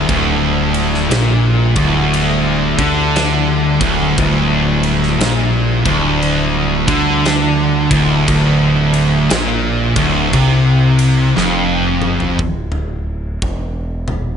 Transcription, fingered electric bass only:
0.09 D1
1.11 A#1
1.76 D1
2.79 D2
3.81 D1
4.18 D1
5.20 A#1
5.86 D1
6.89 D2
7.91 D1
8.28 D1
9.31 A#1
9.96 D1
10.34 C2
11.37 F1
12.40 D1
13.42 E1

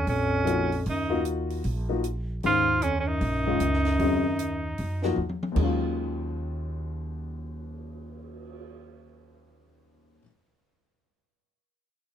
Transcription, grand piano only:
0.44 F3 A#3 D#4 F#4
1.09 A#3 D#4 F4 F#4
1.89 F3 A#3 D#4 F#4
2.44 D#3 G#3 C#4 F4
3.46 D#3 G#3 C#4 F4
4.00 C#3 F#3 C4 D#4
5.04 F3 A#3 D#4 F#4
5.52 D#2 D#3
5.56 F#3 G#3
5.61 C#4 F4

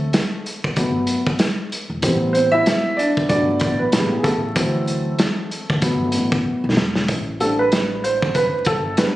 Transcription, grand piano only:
Already playing: A3 A4
0.76 F#3 A3 B3
2.03 G3 B3 C4
2.33 C4 C5
2.52 E4 E5
2.97 D4 D5
3.29 F#3 A3 B3 D4 D5
3.79 B3 B4
3.93 C#3 G3 B3
4.17 G#4
4.23 A3 A4
4.56 E3 F#3 C4
5.82 F#3 A3 B3
7.40 G3 A3 C4 D4 A4
7.59 B4
8.04 C5
8.35 B4
8.67 A4
8.98 G3 B3 C4 D4 B4

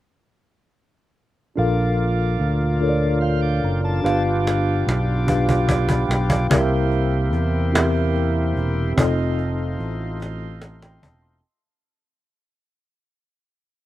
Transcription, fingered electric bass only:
1.58 A#1
2.40 D2
3.64 F#1
4.04 G1
4.87 B1
6.09 B1
6.51 C2
7.33 E2
8.56 E1
8.98 F1
9.79 A1
11.03 E1

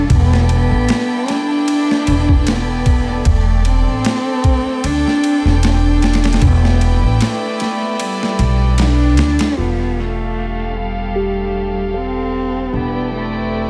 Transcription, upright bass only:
0.10 E1
0.71 A1
2.08 E1
3.26 E1
3.87 A1
4.84 D2
5.45 E1
6.42 E1
7.03 A1
8.39 B1
9.18 D2
9.58 E1
12.73 E1

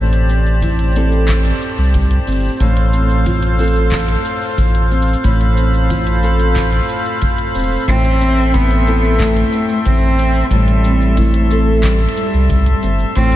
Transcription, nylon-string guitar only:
Already playing: A2 C4 E4 A4
0.29 C4
0.63 E4
0.96 C4 E4 A4
2.27 C4
2.60 A2
2.93 C4
3.26 F4
3.59 C4 F4 A4
4.91 C4
5.24 A2
5.57 C4
5.90 F4
6.23 C4 F4 A4
7.55 C4
7.88 A2
8.21 C4
8.54 E4
8.87 E4 A4
10.19 C4
10.51 A2
10.85 C4
11.18 E4
11.51 C4 E4 A4
12.83 C4
13.16 A2

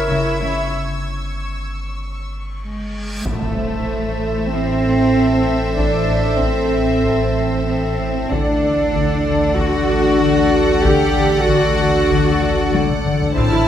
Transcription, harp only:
0.10 C#3
0.41 C#4
3.26 A2
3.57 A2
3.89 A2
4.20 A2
4.53 A2
4.85 A3
5.17 A2
5.48 A2
5.79 A2
6.12 A2
6.43 A2
6.74 A2
7.06 A2
7.37 A3
7.69 A2
8.00 A2
8.31 D3
8.63 D3
8.95 D3
9.27 D3
9.58 D3
9.89 D4
10.22 D3
10.53 D3
10.85 D3
11.16 D3
11.48 D3
11.79 D3
12.10 D3
12.43 D4
12.74 D3
13.05 D3
13.36 A2

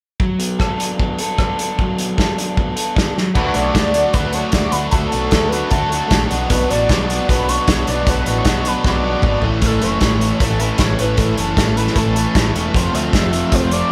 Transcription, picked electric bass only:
3.35 D2
3.55 B1
3.75 D2
4.14 D2
4.53 D2
4.73 D2
4.92 D2
5.14 B1
5.32 D2
5.72 D2
6.11 A#1
6.31 B1
6.50 B1
6.71 A1
6.90 B1
7.29 B1
7.68 B1
7.88 B1
8.07 B1
8.26 A1
8.45 B1
8.85 B1
9.23 G#1
9.44 A1
9.62 A1
9.83 F#1
10.02 A1
10.40 A1
10.79 A1
11.00 A1
11.18 A1
11.38 F#1
11.57 A1
11.96 A1
12.35 A1
12.54 E1
12.75 F1
12.94 D2
13.13 F1
13.52 F1

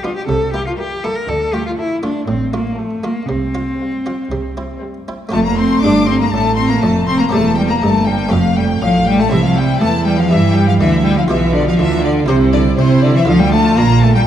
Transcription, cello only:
0.03 F4
0.16 G4
0.28 A4
0.53 G4
0.66 F4
0.79 G4
1.04 A4
1.16 A#4
1.28 A4
1.53 G4
1.66 F4
1.78 E4
2.04 D4
2.28 C4
2.53 A#3
2.78 A3
3.04 A#3
3.29 C4
5.33 A3
5.46 A#3
5.58 C4
5.83 D4
6.08 C4
6.21 A#3
6.33 A3
6.57 C4
6.69 A#3
6.82 A3
7.07 C4
7.20 A#3
7.32 A3
7.57 G3
7.70 A#3
7.82 A3
8.07 G3
8.31 F3
8.57 G3
8.82 F3
9.07 G3
9.20 A3
9.32 E3
9.43 F3
9.56 G3
9.80 A3
10.05 G3
10.17 F3
10.29 E3
10.54 G3
10.67 F3
10.79 E3
11.03 G3
11.16 F3
11.28 E3
11.53 D3
11.66 F3
11.77 E3
12.02 D3
12.28 C3
12.52 D3
12.76 C3
13.02 D3
13.14 E3
13.26 F3
13.39 G3
13.52 A3
13.77 A#3
14.03 A3
14.16 G3

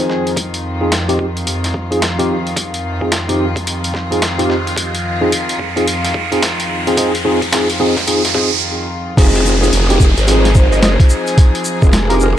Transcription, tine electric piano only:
Already playing: C4 D#4 F4 C5
0.81 C4 D#4 F4 G#4
1.09 C4 D#4 F4 G4
1.91 C4 D#4 F4 G#4
2.19 C4 D#4 F4 G4
3.01 C4 D#4 F4 G#4
3.29 C4 D#4 F4 G4
4.11 C4 D#4 F4 G#4
4.39 C4 D#4 F4 G4
5.21 C4 D#4 F4 G#4
5.76 C4 D#4 F4 G#4
6.32 C4 D#4 F4 G#4
6.87 C4 D#4 F4 G#4
6.98 C4 D#4 F4 G#4
7.25 C4 D#4 F4 G#4
7.52 C4 D#4 F4 G#4
7.80 C4 D#4 F4 G#4
8.07 C4 D#4 F4 G#4
8.35 C4 D#4 F4 G#4
9.18 C4 D#4 F4 G#4
9.62 C4 D#4 F4 G#4
9.90 C4 D#4 F4 G4
10.27 C4 D#4 F4 G#4
10.55 C4 D#4 F4 C5
11.82 C4 D#4 F4 G#4
12.09 C4 D#4 F4 G4

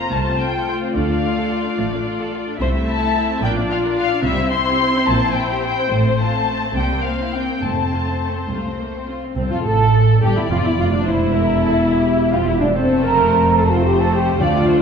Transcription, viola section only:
Already playing: A#3 F4
0.12 A3
2.60 A3 E4
3.43 D4 F4
4.24 C4 E4
5.91 A3 C4
6.76 A#3
7.62 A3
8.49 A3
8.79 A#3
9.08 C4
9.37 C4
9.50 F4
9.64 A4
10.22 G4
10.36 E4
10.50 F4
10.64 E4
10.78 F4
10.93 D4
11.06 E4
12.32 F4
12.46 E4
12.60 D4
12.74 C4
13.02 A#4
13.58 A4
13.72 F4
13.86 G4
13.99 A4
14.13 G4
14.41 F4

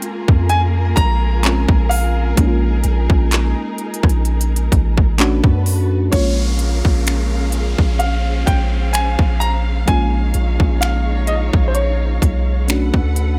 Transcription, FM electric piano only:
Already playing: G#3 C4 C#4 F4
1.43 G#3 C4 C#4 F4
2.35 G#3 A#3 C#4
2.41 D#4
2.47 F4
5.18 A3 C#4 D4 F#4
6.11 G#3 A#3 C#4
6.16 F4
9.86 G3 A#3 C#4
9.91 G#3 F4
12.68 A3 C#4 D4 F#4

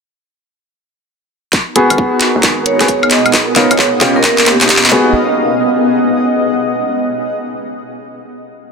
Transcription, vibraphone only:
2.66 C#5
3.11 D#5
3.56 C#5
3.71 C#5
4.16 A#4
4.24 A#4
4.46 G4
4.61 G4

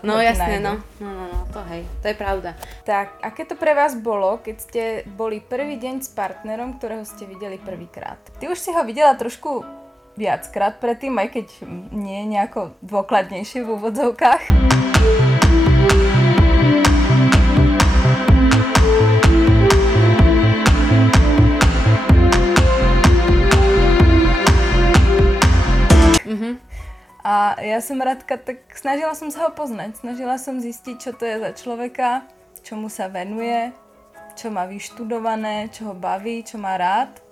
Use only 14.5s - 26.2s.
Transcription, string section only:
Already playing: G3 C4 E4
18.28 A3 E4
22.09 G3 F4
25.90 D3 F3 D4 E4 A4

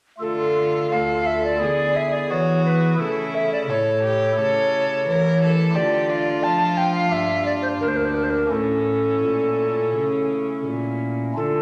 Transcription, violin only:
0.23 F4
0.93 A4
1.63 G#4
2.31 F#4
3.00 E4
3.70 A4
4.03 G4
4.39 A4
5.08 A#4
5.42 A4
5.76 G4
6.10 F4
7.82 D4
8.52 C#4

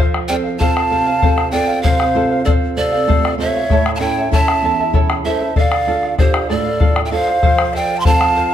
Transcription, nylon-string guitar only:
0.00 F3
0.30 C4 F4 A4
0.60 C4 F4 A4
0.91 C3
1.23 C4 F4 A4
1.53 C4 F4 A4
1.84 C3
2.15 C4 F4 A4
2.45 C4 F4 A4
2.77 C3
3.07 A3 F4 A4
3.38 C3 F4 A4
3.69 A2
3.99 C#4 E4 A4
4.31 C#4 E4 A4
4.62 E2
4.93 C#4 E4 A4
5.25 C#4 E4 A4
5.56 D3
5.87 D4 F4 A4
6.19 D4 F4 A4
6.50 A2
6.81 D4 F4 A4
7.11 D4 F4 A4
7.44 F3
8.06 C4 F4 A4

